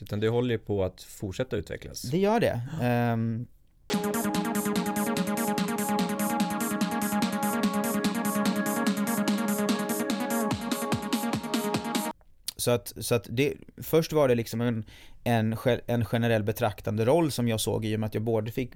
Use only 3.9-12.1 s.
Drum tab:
HH |xxoxxxoxxxoxxxox|xxoxxxoxxxoxxxox|xxoxxxoxxxoxxxox|xxoxxxoxxxoxxxox|
SD |o---o---o---o---|o---o---o---o---|o---o---o---o---|o---o---o---o---|
BD |----------------|----------------|----------------|----------------|

HH |xxoxxxoxxxoxxxox|
SD |o-o-o-o-o-o-o-o-|
BD |o---o---o---o---|